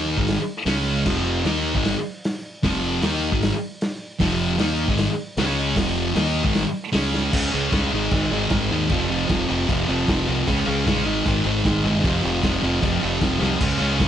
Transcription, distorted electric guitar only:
Already playing: D#3 A#3 D#4
0.17 G#2 D#3 G#3
0.66 C#3 G#3 C#4
1.05 F2 C3 F3
1.45 D#3 A#3 D#4
1.74 G#2 D#3 G#3
2.63 F2 C3 F3
3.03 D#3 A#3 D#4
3.31 G#2 D#3 G#3
4.20 F2 C3 F3
4.58 D#3 A#3 D#4
4.88 G#2 D#3 G#3
5.38 C#3 G#3 C#4
5.76 F2 C3 F3
6.15 D#3 A#3 D#4
6.43 G#2 D#3 G#3
6.92 C#3 G#3 C#4
7.32 C#3 G#3 C#4
7.52 C#3 G#3 C#4
7.71 C#3 G#3 C#4
7.92 G#2 D#3 G#3
8.12 G#2 D#3 G#3
8.32 G#2 D#3 G#3
8.50 G#2 D#3 G#3
8.71 G#2 D#3 G#3
8.90 F2 C3 F3
9.09 F2 C3 F3
9.28 F2 C3 F3
9.47 F2 C3 F3
9.68 F2 C3 F3
9.88 F2 C3 F3
10.07 F2 C3 F3
10.27 F2 C3 F3
10.48 C#3 G#3 C#4
10.66 C#3 G#3 C#4
10.85 C#3 G#3 C#4
11.05 G#2 D#3 G#3
11.26 G#2 D#3 G#3
11.45 G#2 D#3 G#3
11.65 G#2 D#3 G#3
11.84 G#2 D#3 G#3
12.02 F2 C3 F3
12.23 F2 C3 F3
12.43 F2 C3 F3
12.62 F2 C3 F3
12.81 F2 C3 F3
13.01 F2 C3 F3
13.21 F2 C3 F3
13.40 F2 C3 F3
13.60 C#3 G#3 C#4
13.78 C#3 G#3 C#4
13.97 C#3 G#3 C#4

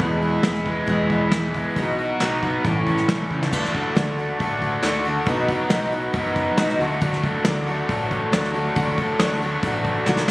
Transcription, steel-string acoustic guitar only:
0.00 E2 B2 E3 G#3 B3 E4
0.43 E3 G#3 B3 E4
0.66 E3 G#3 B3 E4
0.87 E2 B2 E3 G#3 B3 E4
1.32 E3 G#3 B3 E4
1.54 E3 G#3 B3 E4
1.76 B2 F#3 B3 D#4 F#4
2.20 F#3 B3 D#4 F#4
2.43 B3 D#4 F#4
2.65 A2 E3 G3 C#4 E4
3.08 E3 G3 C#4 E4
3.30 G3 C#4 E4
3.52 D3 A3 D4 F#4
3.74 A3 D4 F#4
3.96 D3 A3 D4 F#4
4.18 A3 D4 F#4
4.39 D3 A3 D4 F#4
4.83 D3 A3 D4 F#4
5.05 A3 D4 F#4
5.28 B2 F#3 B3 D#4 F#4
5.49 B3 D#4 F#4
5.70 B2 F#3 B3 D#4 F#4
5.92 B3 D#4 F#4
6.13 F#3 B3 D#4 F#4
6.58 B2 F#3 B3 D#4 F#4
6.80 A3 D4 F#4
7.01 D3 F#3 A3 D4 F#4
7.23 A3 D4 F#4
7.45 D3 F#3 A3 D4 F#4
7.67 A3 D4 F#4
7.89 F#3 A3 D4 F#4
8.32 D3 F#3 A3 D4 F#4
8.54 A3 D4 F#4
8.75 D3 F#3 A3 D4 F#4
8.97 A3 D4 F#4
9.20 D3 F#3 A3 D4 F#4
9.42 A3 D4 F#4
9.63 F#3 A3 D4 F#4
10.07 D3 F#3 A3 D4 F#4

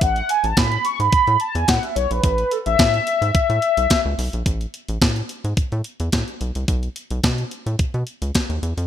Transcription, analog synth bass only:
0.01 A1
0.44 A1
0.57 A2
1.00 G#2
1.27 A2
1.55 E2
1.68 A2
1.96 B1
2.11 A#1
2.24 A1
2.66 A1
2.79 A2
3.22 G#2
3.35 A2
3.50 A2
3.77 B1
4.05 C#2
4.18 B1
4.33 A#1
4.46 A1
4.89 A1
5.01 A2
5.44 G#2
5.57 A2
5.72 A2
6.00 E2
6.13 A2
6.41 B1
6.55 C2
6.68 B1
7.11 B1
7.24 B2
7.66 A2
7.94 B2
8.22 C#2
8.49 D#2
8.63 E2
8.77 F2

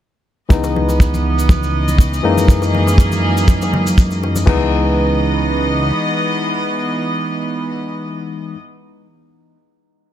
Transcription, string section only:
0.50 E3 B3 D#5
2.24 A#3 G#4
4.47 E3 B3 D#5

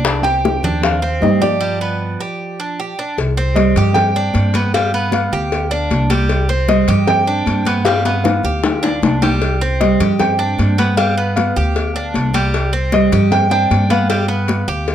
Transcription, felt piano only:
0.23 G5
0.83 F5
1.22 D#5
1.42 D5
3.56 D#5
3.94 G5
4.74 F5
5.14 F5
6.69 D#5
7.07 G5
7.85 F5
8.24 F5
9.81 D#5
10.20 G5
10.97 F5
11.36 F5
12.94 D#5
13.32 G5
13.51 G5
13.91 F5

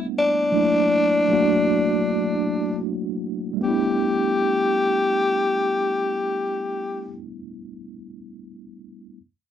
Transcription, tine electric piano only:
Already playing: G3 A3 A#3 B3 D4 F#5
0.52 F#3 A3 A#3 D4 E4
1.29 F#3 A3 A#3 D4
1.33 F#4
3.53 G3 A3
3.61 B3 D4
3.68 E4

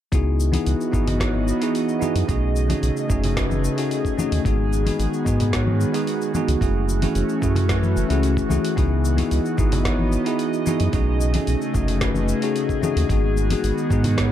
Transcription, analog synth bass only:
0.12 C#2
0.67 C#2
0.93 G#1
2.15 F#2
2.29 B1
2.83 B1
3.10 F#1
4.32 D#2
4.45 G#1
4.99 G#1
5.26 G#2
6.48 C#2
6.61 F#1
7.15 F#1
7.42 F#2
7.97 F#1
8.10 C#2
8.50 C#2
8.77 C#2
9.32 C#2
9.58 G#1
10.81 F#2
10.93 B1
11.48 B1
11.74 F#1
12.97 D#2
13.09 G#1
13.64 G#1
13.90 G#2

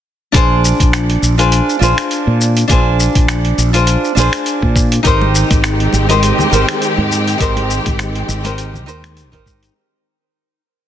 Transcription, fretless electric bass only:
0.34 A#1
0.80 A#1
1.22 A#1
1.81 A#1
2.27 A#2
2.70 A#1
3.16 A#1
3.58 A#1
4.17 A#1
4.62 A#2
5.05 G#1
5.51 G#1
5.93 G#1
6.52 G#1
6.98 G#2
7.40 G#1
7.86 G#1
8.29 G#1
8.87 D#2
9.33 G#1

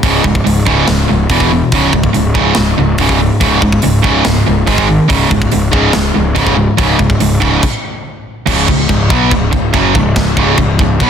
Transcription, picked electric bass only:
0.04 C#1
0.25 C#1
0.47 C#1
0.67 C#1
0.89 C#1
1.11 C#1
1.30 E1
1.73 C#1
1.93 C#1
2.17 C#1
2.36 C#1
2.58 C#1
2.79 C#1
2.99 C#1
3.41 C#1
3.63 C#1
3.86 C#1
4.05 C#1
4.27 C#1
4.48 C#1
4.68 G#1
5.11 C#1
5.31 C#1
5.55 C#1
5.74 C#1
5.96 C#1
6.17 C#1
6.37 C#1
6.79 C#1
6.99 C#1
7.22 C#1
7.42 C#1
8.48 C#1
8.69 C#1
8.89 C#1
9.11 B1
9.32 C#1
9.54 C#1
9.74 F#1
9.96 C#1
10.17 C#1
10.37 C#1
10.58 C#1
10.80 C#1
11.00 B1

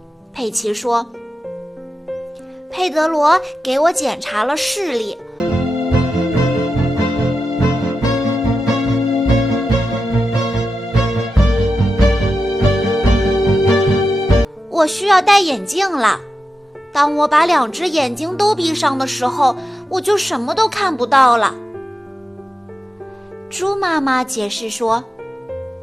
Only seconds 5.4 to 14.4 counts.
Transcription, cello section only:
5.51 F2
5.92 F2
6.13 F2
6.34 F2
6.56 F2
6.76 F2
6.97 F2
7.18 F2
7.61 F2
7.82 F2
8.02 A#2
8.23 A#2
8.45 A#2
8.66 A#2
8.87 A#2
9.28 A#2
9.49 A#2
9.70 A#2
9.91 A#2
10.12 A#2
10.33 A#2
10.53 A#2
10.95 A#2
11.16 A#2
11.36 G2
11.57 G2
11.78 G2
11.99 G2
12.19 G2
12.61 G2
12.83 G2
13.03 G2
13.24 G2
13.45 G2
13.66 G2
13.87 G2
14.29 G2

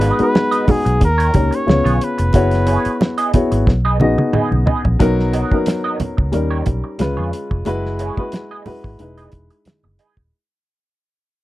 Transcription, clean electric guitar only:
0.01 D#4 F#4 B4 D#5
0.34 muted clean electric guitar stroke
0.51 D#4 F#4 B4 D#5
0.67 muted clean electric guitar stroke
0.85 muted clean electric guitar stroke
1.00 muted clean electric guitar stroke
1.18 A#3 D#4 G4 C#5
1.33 muted clean electric guitar stroke
1.51 muted clean electric guitar stroke
1.67 muted clean electric guitar stroke
1.84 B3 F4 G#4 C#5
2.00 muted clean electric guitar stroke
2.18 muted clean electric guitar stroke
2.67 B3 E4 G#4 C#5
3.00 muted clean electric guitar stroke
3.18 B3 E4 G#4 D#5
3.33 muted clean electric guitar stroke
3.52 muted clean electric guitar stroke
3.67 muted clean electric guitar stroke
3.85 D#4 G#4 B4 D#5
4.00 muted clean electric guitar stroke
4.18 muted clean electric guitar stroke
4.33 D#4 G#4 B4 D#5
4.51 muted clean electric guitar stroke
4.66 D#4 G#4 B4 D#5
4.84 muted clean electric guitar stroke
5.33 B3 F#4 A#4 D#5
5.66 muted clean electric guitar stroke
5.84 B3 F#4 A#4 D#5
6.17 muted clean electric guitar stroke
6.33 muted clean electric guitar stroke
6.50 A#3 D#4 G4 C#5
6.84 muted clean electric guitar stroke
6.99 muted clean electric guitar stroke
7.17 B3 F4 G#4 C#5
7.33 muted clean electric guitar stroke
7.51 muted clean electric guitar stroke
7.99 B3 E4 G#4 C#5
8.33 muted clean electric guitar stroke
8.51 B3 E4 G#4 D#5
8.66 muted clean electric guitar stroke
8.84 muted clean electric guitar stroke
8.99 muted clean electric guitar stroke
9.18 D#4 G#4 B4 D#5
9.51 muted clean electric guitar stroke
9.66 muted clean electric guitar stroke
9.84 muted clean electric guitar stroke
9.99 D#4 G#4 B4 D#5

